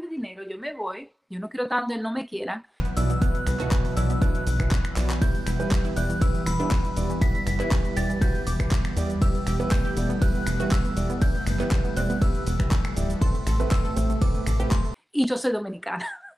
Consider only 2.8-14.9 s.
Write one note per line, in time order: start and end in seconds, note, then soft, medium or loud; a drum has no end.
2.80 13.18 E3 medium
2.80 5.18 F#3 medium
2.80 5.20 B3 medium
2.80 9.18 B3 medium
2.80 2.99 F#6 loud
2.80 5.20 B6 medium
2.85 2.92 B3 medium
2.85 closed hi-hat soft
2.85 shaker soft
2.97 3.15 B1 medium
2.97 3.09 B2 medium
2.97 3.09 F#3 medium
2.97 3.09 E4 medium
2.97 3.09 D5 medium
2.97 3.20 E6 loud
2.97 open hi-hat loud
2.97 shaker medium
3.10 3.17 B3 medium
3.10 closed hi-hat soft
3.10 shaker soft
3.22 3.34 B2 medium
3.22 3.34 F#3 medium
3.22 3.30 B3 loud
3.22 3.34 E4 medium
3.22 3.34 B4 medium
3.22 3.99 F#6 loud
3.22 kick loud
3.22 closed hi-hat loud
3.22 shaker soft
3.35 3.42 B3 medium
3.35 closed hi-hat soft
3.35 shaker soft
3.47 3.65 C2 loud
3.47 3.55 B3 medium
3.47 finger snap medium
3.47 open hi-hat loud
3.47 shaker medium
3.60 3.94 B2 medium
3.60 3.94 F#3 medium
3.60 3.94 E4 medium
3.60 3.67 F#4 loud
3.60 3.94 B4 loud
3.60 clap soft
3.60 closed hi-hat soft
3.60 shaker soft
3.71 3.80 B3 medium
3.71 kick loud
3.71 clap loud
3.71 closed hi-hat medium
3.71 shaker soft
3.85 3.92 B3 medium
3.85 open hi-hat medium
3.85 shaker soft
3.97 4.15 B1 medium
3.97 4.09 B2 medium
3.97 4.09 F#3 medium
3.97 4.05 E4 medium
3.97 4.09 E4 medium
3.97 4.09 D5 medium
3.97 4.20 E6 medium
3.97 open hi-hat loud
3.97 shaker medium
4.10 4.17 B3 medium
4.10 closed hi-hat soft
4.10 shaker soft
4.22 4.40 B2 loud
4.22 4.40 F#3 medium
4.22 5.12 D4 loud
4.22 4.40 E4 medium
4.22 4.40 B4 loud
4.22 4.93 F#6 medium
4.22 kick loud
4.22 closed hi-hat medium
4.22 shaker soft
4.35 closed hi-hat soft
4.35 shaker soft
4.47 4.65 B1 medium
4.47 open hi-hat loud
4.47 shaker medium
4.60 4.71 B2 medium
4.60 4.71 F#3 medium
4.60 4.71 E4 medium
4.60 4.71 B4 loud
4.60 finger snap medium
4.60 kick medium
4.60 closed hi-hat soft
4.60 shaker soft
4.71 kick loud
4.71 clap loud
4.71 closed hi-hat loud
4.71 shaker soft
4.85 finger snap medium
4.85 closed hi-hat soft
4.85 shaker soft
4.97 5.15 B1 medium
4.97 5.09 F#3 medium
4.97 5.09 E4 medium
4.97 5.09 D5 medium
4.97 clap medium
4.97 open hi-hat loud
4.97 shaker medium
5.10 clap loud
5.10 closed hi-hat soft
5.10 shaker soft
5.21 5.34 G3 medium
5.21 13.18 G3 medium
5.21 14.94 B3 medium
5.21 5.34 E4 medium
5.21 5.30 E4 loud
5.21 5.34 B4 medium
5.21 5.93 G6 loud
5.21 14.94 B6 medium
5.21 kick loud
5.21 closed hi-hat loud
5.21 ride medium
5.21 shaker soft
5.35 5.42 E3 medium
5.35 closed hi-hat soft
5.35 shaker soft
5.46 5.65 E1 loud
5.46 5.55 E4 medium
5.46 finger snap medium
5.46 open hi-hat loud
5.46 shaker medium
5.60 5.67 E3 medium
5.60 5.94 G3 medium
5.60 5.94 E4 medium
5.60 5.94 B4 loud
5.60 closed hi-hat soft
5.60 shaker soft
5.71 5.80 E3 medium
5.71 kick loud
5.71 clap loud
5.71 closed hi-hat loud
5.71 ride medium
5.71 shaker soft
5.85 5.92 E4 medium
5.85 closed hi-hat soft
5.85 shaker soft
5.96 6.15 E1 loud
5.96 6.05 E3 medium
5.96 6.09 G3 medium
5.96 6.09 E4 medium
5.96 6.09 D5 medium
5.96 6.20 F#6 loud
5.96 open hi-hat loud
5.96 shaker medium
6.10 6.17 E3 medium
6.10 closed hi-hat soft
6.10 shaker soft
6.21 6.40 G3 loud
6.21 6.30 E4 loud
6.21 6.40 E4 medium
6.21 6.40 B4 loud
6.21 6.47 E6 loud
6.21 kick loud
6.21 closed hi-hat medium
6.21 ride medium
6.21 shaker soft
6.35 6.42 E3 medium
6.35 closed hi-hat soft
6.35 shaker soft
6.46 6.65 E1 medium
6.46 6.55 E3 medium
6.46 6.93 B5 medium
6.46 finger snap medium
6.46 open hi-hat loud
6.46 shaker medium
6.60 6.71 G3 medium
6.60 6.67 D4 medium
6.60 6.71 E4 medium
6.60 6.71 B4 medium
6.60 closed hi-hat soft
6.60 shaker soft
6.71 6.80 E3 medium
6.71 kick loud
6.71 clap loud
6.71 closed hi-hat loud
6.71 ride medium
6.71 shaker soft
6.85 6.92 E3 medium
6.85 closed hi-hat soft
6.85 shaker soft
6.97 7.15 E1 medium
6.97 7.09 G3 medium
6.97 7.09 E4 medium
6.97 7.09 D5 medium
6.97 open hi-hat loud
6.97 shaker medium
7.10 7.17 E3 medium
7.10 closed hi-hat soft
7.10 shaker soft
7.21 7.34 G3 medium
7.21 7.30 B3 loud
7.21 7.34 E4 medium
7.21 7.34 B4 medium
7.21 7.93 B6 loud
7.21 kick loud
7.21 closed hi-hat loud
7.21 ride medium
7.21 shaker soft
7.35 7.42 E3 medium
7.35 closed hi-hat soft
7.35 shaker soft
7.46 7.65 F#1 loud
7.46 7.55 E3 medium
7.46 finger snap medium
7.46 open hi-hat loud
7.46 shaker medium
7.60 7.94 G3 medium
7.60 7.67 E4 loud
7.60 7.94 E4 medium
7.60 7.94 B4 loud
7.60 clap soft
7.60 closed hi-hat soft
7.60 shaker soft
7.71 7.80 E3 medium
7.71 kick loud
7.71 clap loud
7.71 closed hi-hat medium
7.71 ride medium
7.71 shaker soft
7.85 7.92 E3 medium
7.85 closed hi-hat soft
7.85 shaker soft
7.97 8.15 E1 loud
7.97 8.09 G3 medium
7.97 8.09 E4 medium
7.97 8.05 G4 medium
7.97 8.09 D5 medium
7.97 8.22 A6 loud
7.97 open hi-hat loud
7.97 shaker medium
8.10 8.17 E3 medium
8.10 closed hi-hat soft
8.10 shaker soft
8.22 8.40 G3 loud
8.22 8.40 E4 medium
8.22 9.12 F#4 loud
8.22 8.40 B4 loud
8.22 8.45 G6 loud
8.22 kick loud
8.22 closed hi-hat loud
8.22 ride medium
8.22 shaker soft
8.35 closed hi-hat soft
8.35 shaker soft
8.47 8.65 E1 medium
8.47 8.93 D6 medium
8.47 open hi-hat loud
8.47 shaker medium
8.60 8.71 G3 medium
8.60 8.71 E4 medium
8.60 8.71 B4 loud
8.60 finger snap medium
8.60 kick medium
8.60 shaker soft
8.71 kick loud
8.71 clap loud
8.71 closed hi-hat medium
8.71 ride medium
8.71 shaker soft
8.85 finger snap medium
8.85 closed hi-hat soft
8.85 shaker soft
8.97 9.15 E2 medium
8.97 9.09 G3 medium
8.97 9.09 E4 medium
8.97 9.09 D5 medium
8.97 open hi-hat loud
8.97 shaker medium
9.10 closed hi-hat soft
9.10 shaker soft
9.22 9.34 G3 medium
9.22 14.94 A3 medium
9.22 9.34 E4 medium
9.22 9.30 G4 loud
9.22 9.34 B4 medium
9.22 9.68 E6 loud
9.22 kick loud
9.22 closed hi-hat medium
9.22 ride medium
9.22 shaker soft
9.35 9.42 B3 medium
9.35 closed hi-hat soft
9.35 shaker soft
9.47 9.65 E1 loud
9.47 9.55 G4 medium
9.47 finger snap medium
9.47 open hi-hat loud
9.47 shaker medium
9.60 9.94 G3 medium
9.60 9.67 B3 medium
9.60 9.94 E4 medium
9.60 9.94 B4 loud
9.60 closed hi-hat soft
9.60 shaker soft
9.71 9.80 B3 medium
9.71 10.23 G6 loud
9.71 kick loud
9.71 clap loud
9.71 closed hi-hat medium
9.71 ride medium
9.71 shaker soft
9.85 9.92 G4 medium
9.85 closed hi-hat soft
9.85 shaker soft
9.97 10.15 E1 loud
9.97 10.09 G3 medium
9.97 10.05 B3 medium
9.97 10.09 E4 medium
9.97 10.09 D5 medium
9.97 open hi-hat loud
9.97 shaker medium
10.10 10.17 B3 medium
10.10 closed hi-hat soft
10.10 shaker soft
10.22 10.40 G3 loud
10.22 10.40 E4 medium
10.22 10.30 G4 loud
10.22 10.40 B4 loud
10.22 10.73 F#6 loud
10.22 kick loud
10.22 closed hi-hat medium
10.22 ride medium
10.22 shaker soft
10.35 10.42 B3 medium
10.35 closed hi-hat soft
10.35 shaker soft
10.47 10.65 E1 medium
10.47 10.55 B3 medium
10.47 finger snap medium
10.47 open hi-hat loud
10.47 shaker medium
10.60 10.71 G3 medium
10.60 10.71 E4 medium
10.60 10.67 F#4 medium
10.60 10.71 B4 loud
10.60 closed hi-hat soft
10.60 shaker soft
10.71 10.80 B3 medium
10.71 11.07 E6 loud
10.71 kick loud
10.71 clap loud
10.71 closed hi-hat medium
10.71 ride medium
10.71 shaker soft
10.85 10.92 B3 medium
10.85 closed hi-hat soft
10.85 shaker soft
10.97 11.15 E1 medium
10.97 11.09 G3 medium
10.97 11.09 E4 medium
10.97 11.09 D5 medium
10.97 open hi-hat loud
10.97 shaker medium
11.10 11.17 B3 medium
11.10 closed hi-hat soft
11.10 shaker soft
11.22 11.34 G3 medium
11.22 11.30 D4 medium
11.22 11.34 E4 medium
11.22 11.34 B4 medium
11.22 11.93 G6 loud
11.22 kick loud
11.22 closed hi-hat medium
11.22 ride medium
11.22 shaker soft
11.35 11.42 B3 medium
11.35 closed hi-hat soft
11.35 shaker soft
11.46 11.65 F#1 loud
11.46 11.55 B3 medium
11.46 finger snap medium
11.46 open hi-hat loud
11.46 shaker medium
11.60 11.94 G3 medium
11.60 11.67 B3 loud
11.60 11.94 E4 medium
11.60 11.94 B4 loud
11.60 clap soft
11.60 closed hi-hat soft
11.60 shaker soft
11.71 kick loud
11.71 clap loud
11.71 closed hi-hat medium
11.71 ride medium
11.71 shaker soft
11.85 11.92 B3 medium
11.85 closed hi-hat soft
11.85 shaker soft
11.96 12.15 E1 medium
11.96 12.09 G3 medium
11.96 12.05 C4 medium
11.96 12.09 E4 medium
11.96 12.09 D5 medium
11.96 12.22 F#6 medium
11.96 open hi-hat loud
11.96 shaker medium
12.10 12.17 B3 medium
12.10 closed hi-hat soft
12.10 shaker soft
12.21 12.40 G3 loud
12.21 13.12 B3 loud
12.21 12.40 E4 medium
12.21 12.40 B4 loud
12.21 12.93 E6 medium
12.21 kick loud
12.21 closed hi-hat medium
12.21 ride medium
12.21 shaker soft
12.35 closed hi-hat soft
12.35 shaker soft
12.47 12.65 E1 medium
12.47 open hi-hat loud
12.47 shaker medium
12.60 12.71 G3 medium
12.60 12.71 E4 medium
12.60 12.71 B4 loud
12.60 finger snap medium
12.60 kick medium
12.60 closed hi-hat soft
12.60 shaker soft
12.71 kick loud
12.71 clap loud
12.71 closed hi-hat medium
12.71 ride medium
12.71 shaker soft
12.85 finger snap medium
12.85 closed hi-hat soft
12.85 shaker soft
12.97 13.15 D1 loud
12.97 13.09 G3 medium
12.97 13.09 E4 medium
12.97 13.09 D5 medium
12.97 open hi-hat loud
12.97 shaker medium
13.10 closed hi-hat soft
13.10 shaker soft
13.21 13.34 A2 medium
13.21 14.94 C3 medium
13.21 13.34 A3 medium
13.21 13.34 C4 medium
13.21 13.30 A4 loud
13.21 13.34 B4 medium
13.21 13.68 C6 medium
13.21 kick loud
13.21 closed hi-hat medium
13.21 ride medium
13.21 shaker soft
13.35 13.42 A3 medium
13.35 closed hi-hat soft
13.35 shaker soft
13.46 13.65 A1 loud
13.46 13.55 A4 medium
13.46 finger snap medium
13.46 open hi-hat loud
13.46 shaker medium
13.60 13.94 A2 medium
13.60 13.94 A3 medium
13.60 13.67 A3 medium
13.60 13.94 C4 medium
13.60 13.94 B4 loud
13.60 closed hi-hat soft
13.60 shaker soft
13.71 13.80 A3 medium
13.71 14.23 E6 loud
13.71 kick loud
13.71 clap loud
13.71 closed hi-hat medium
13.71 ride medium
13.71 shaker soft
13.85 13.92 A4 medium
13.85 closed hi-hat soft
13.85 shaker soft
13.96 14.15 A1 loud
13.96 14.09 A2 medium
13.96 14.09 A3 medium
13.96 14.05 A3 medium
13.96 14.09 C4 medium
13.96 14.09 C5 medium
13.96 open hi-hat loud
13.96 shaker medium
14.10 14.17 A3 medium
14.10 closed hi-hat soft
14.10 shaker soft
14.21 14.40 A2 loud
14.21 14.40 A3 medium
14.21 14.40 C4 medium
14.21 14.30 A4 loud
14.21 14.40 B4 loud
14.21 14.73 D6 loud
14.21 kick loud
14.21 closed hi-hat medium
14.21 ride medium
14.21 shaker soft
14.35 14.42 A3 medium
14.35 closed hi-hat soft
14.35 shaker soft
14.46 14.65 A1 medium
14.46 14.55 A3 medium
14.46 finger snap medium
14.46 open hi-hat loud
14.46 shaker medium
14.60 14.71 A2 medium
14.60 14.70 A3 medium
14.60 14.70 C4 medium
14.60 14.67 G4 loud
14.60 14.70 B4 loud
14.60 closed hi-hat soft
14.60 shaker soft
14.71 14.80 A3 medium
14.71 14.94 C6 medium
14.71 kick loud
14.71 clap loud
14.71 closed hi-hat medium
14.71 ride medium
14.71 shaker soft
14.85 14.92 A3 medium
14.85 closed hi-hat soft
14.85 shaker soft